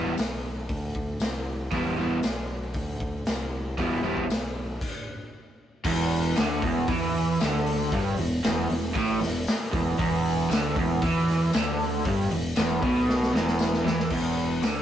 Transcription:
Already playing: E1 E3 G3 B3 E4
0.18 B1, snare, open hi-hat, tambourine
0.69 D2, kick, open hi-hat
0.95 kick
1.20 C2, snare, open hi-hat, tambourine
1.71 E1 E3 G3 B3 E4, kick, open hi-hat
1.97 E3 G3 B3 E4
2.23 B1, snare, open hi-hat, tambourine
2.74 D2, kick, open hi-hat
3.00 kick
3.26 C2, snare, open hi-hat, tambourine
3.78 E1 E3 G3 B3 E4, kick, open hi-hat
4.03 E3 G3 B3 E4
4.17 kick
4.29 B1, snare, open hi-hat, tambourine
4.81 kick, crash
5.84 E1 E2, kick, crash
6.11 open hi-hat
6.36 D2 D3, snare, open hi-hat, tambourine
6.62 E1 E2, kick, open hi-hat
6.88 E2 E3, kick, open hi-hat
7.14 open hi-hat
7.40 D2 D3, snare, open hi-hat, tambourine
7.66 open hi-hat
7.92 G1 G2, kick, open hi-hat
8.18 E1 E2, open hi-hat
8.43 E1 E2, snare, open hi-hat, tambourine
8.70 E1 E2, open hi-hat
8.95 A1 A2, kick, open hi-hat
9.21 E1 E2, snare, open hi-hat
9.47 snare, open hi-hat, tambourine
9.72 E1 E2, kick, open hi-hat
9.98 E1 E2, kick, open hi-hat
10.25 open hi-hat
10.50 D2 D3, snare, open hi-hat, tambourine
10.76 E1 E2, kick, open hi-hat
11.02 E2 E3, kick, open hi-hat
11.28 snare, open hi-hat
11.53 D2 D3, snare, open hi-hat, tambourine
11.80 open hi-hat
12.05 G1 G2, kick, open hi-hat
12.31 E1 E2, open hi-hat
12.56 E1 E2, snare, open hi-hat, tambourine
12.82 B1 B2, kick, open hi-hat
13.09 snare
13.23 snare
13.34 E1 E2, snare
13.47 snare
13.59 snare, tambourine
13.73 snare
13.85 E2 E3, snare
14.00 snare
14.10 E1 E2, kick, crash
14.37 open hi-hat
14.62 D2 D3, snare, open hi-hat, tambourine

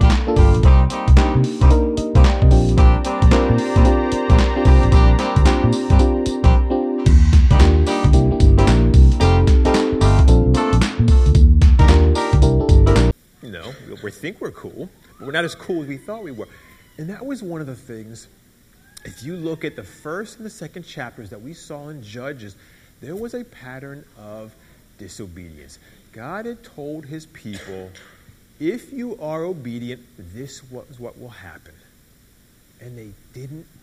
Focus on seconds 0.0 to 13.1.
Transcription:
Already playing: A#3 D4 F4 A4
0.01 A#1 G3 A#3 D4 F4 G4, kick, closed hi-hat
0.10 snare, clap, closed hi-hat
0.27 A#3 D4 F4 A4
0.36 G1 G3 A#3 D4 F4 G4, kick, open hi-hat
0.55 A#1, closed hi-hat
0.63 C2 G3 A#3 C4 D#4 G4, kick, closed hi-hat
0.90 G3 A#3 C4 D#4 G4, closed hi-hat
1.08 C2, kick, closed hi-hat
1.16 G3 A#3 C4 D4 D#4 G4, muted fingered electric bass stroke, snare, clap, closed hi-hat
1.35 C3
1.44 open hi-hat
1.61 C2 G3 A#3 C4 D#4 G4, kick, closed hi-hat
1.70 A#3 D4 D#4 A#4, closed hi-hat
1.97 A#4 D#5, muted fingered electric bass stroke, closed hi-hat
2.15 C2 G3 A#3 C4 D#4 G4 C5 F5, kick, closed hi-hat
2.24 D5 G5, snare, clap, closed hi-hat
2.42 C3 A#4 D#5, kick
2.51 A#1 C4 D4 F4 G4, open hi-hat
2.69 closed hi-hat
2.78 G3 A#3 C4 D4 G4 C5 D5 A#5, kick, closed hi-hat
3.04 G3 A#3 C4 D4 G4, closed hi-hat
3.22 A#1, kick, closed hi-hat
3.31 G3 A#3 C4 D4 F4 G4 A#4, muted fingered electric bass stroke, snare, clap, closed hi-hat
3.50 A#2
3.58 open hi-hat
3.76 A#2 G3 A#3 C4 D4 G4, kick, closed hi-hat
3.85 C4 D4 F4 G4, closed hi-hat
4.12 muted fingered electric bass stroke, closed hi-hat
4.29 A#1 G3 A#3 C4 D4 G4, kick, closed hi-hat
4.39 snare, clap, closed hi-hat
4.56 C4 D4 F4 G4
4.65 C2 G3 A#3 C4 D4 G4, kick, open hi-hat
4.83 A1, closed hi-hat
4.92 A#1 G3 A#3 C4 D4 G4, kick, closed hi-hat, tambourine
5.19 G3 A#3 C4 D4 G4, snare, closed hi-hat
5.36 D2, kick, closed hi-hat
5.45 G3 A#3 C4 D4 F4 G4, muted fingered electric bass stroke, snare, clap, closed hi-hat, tambourine
5.64 A#2
5.73 open hi-hat, tambourine
5.90 G2 G3 A#3 C4 D4 G4, kick, closed hi-hat
5.99 C4 D4 F4 G4, closed hi-hat, tambourine
6.26 muted fingered electric bass stroke, closed hi-hat, tambourine
6.44 A#1 G3 A#3 C4 D4 G4, kick, closed hi-hat
6.70 C4 D4 F4 G4
7.06 D#2, kick, closed hi-hat, crash, tambourine
7.33 kick, snare, closed hi-hat
7.51 D2 G3 A#3 D4 D#4 G4, kick, closed hi-hat
7.59 D#2 A#3 D4 F4 G4, snare, clap, closed hi-hat, tambourine
7.86 G3 A#3 D4 D#4 G4, open hi-hat, tambourine
8.04 D2, kick, closed hi-hat
8.13 C2 A#3 D4 E4 G4, closed hi-hat, tambourine
8.31 A#3 D4 E4 G4
8.40 G1, kick, closed hi-hat, tambourine
8.57 G3 A#3 C4 D4 E4 G4, closed hi-hat
8.67 A#1 A#3 D4 E4 A#4, snare, clap, closed hi-hat, tambourine
8.94 C2, kick, open hi-hat, tambourine
9.12 closed hi-hat
9.20 F1 G3 A3 C4 D#4 F4 G4 A4, closed hi-hat, tambourine
9.47 kick, snare, closed hi-hat
9.65 G3 A3 C4 D#4 F4 G4 A4, muted fingered electric bass stroke, closed hi-hat
9.74 snare, clap, closed hi-hat, tambourine
9.92 muted fingered electric bass stroke
10.01 G1 G3 A3 D#4 F4 G4, open hi-hat, tambourine
10.19 kick, closed hi-hat
10.28 A#1 C4 D4 F4 A4, closed hi-hat, tambourine
10.46 C2
10.54 A3 A#3 C4 D4 A4, closed hi-hat, tambourine
10.73 A#1, closed hi-hat
10.81 snare, clap, closed hi-hat, tambourine
10.99 A#2
11.08 kick, open hi-hat, tambourine
11.26 D2, closed hi-hat
11.35 D#2, kick, closed hi-hat, tambourine
11.62 kick, snare, closed hi-hat
11.79 D2 A#3 D4 D#4 G4 A#4, kick, closed hi-hat
11.88 D#2 D4 F4 G4 A#4, snare, clap, closed hi-hat, tambourine
12.15 A#3 D4 D#4 G4 A#4, open hi-hat, tambourine
12.33 D2, kick, closed hi-hat
12.42 C2 D4 E4 G4 A#4, closed hi-hat, tambourine
12.60 D4 E4 G4 A4, muted fingered electric bass stroke
12.69 G1, kick, closed hi-hat, tambourine
12.86 A#3 C4 D4 E4 G4 A#4, closed hi-hat
12.95 A#1 D4 E4 G4 A#4, snare, clap, closed hi-hat, tambourine

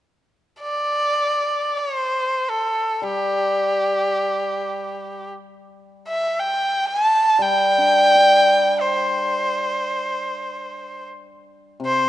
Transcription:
0.60 D5
1.77 C#5
1.96 C5
2.50 A4
3.02 G3 G4
6.08 E5
6.39 G5
6.86 G#5
7.05 A5
7.39 G3 G5
7.78 D4
8.15 G4
8.81 C5
11.80 C3
11.85 C5

